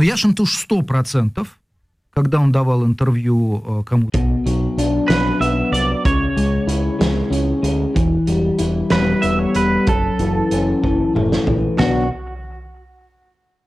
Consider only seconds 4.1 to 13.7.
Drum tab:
HH |x-x-x-x-x-x-|x-x-x-x-x-x-|x-x-x-x-x-x-|x-x-x-------|
SD |------o-----|------o-----|------o-----|---------o--|
T2 |------------|------------|------------|--------o---|
FT |------------|------------|------------|----------o-|
BD |o-----------|o-----------|o-----------|o-----o-----|

HH |------------|
SD |o-----------|
T2 |------------|
FT |o-----------|
BD |------------|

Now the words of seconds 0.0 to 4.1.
Но Яшин-то уж сто процентов, когда он давал интервью э, кому?